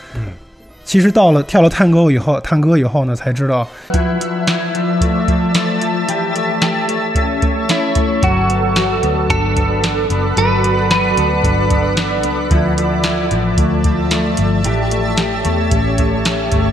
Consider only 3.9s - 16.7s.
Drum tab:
HH |xxxxxxxx|xxxxxxxx|xxxxxxxx|xxxxxxxx|
SD |--o---o-|--o---o-|--o---o-|--o---o-|
BD |o---oo--|----oo-o|o---oo--|----oo--|

HH |xxxxxxxx|xxxxxxxx|
SD |--o---o-|--o---o-|
BD |o---oo--|----oo-o|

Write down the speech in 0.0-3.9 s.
嗯，其实到了跳了探戈以后，探戈以后呢，才知道，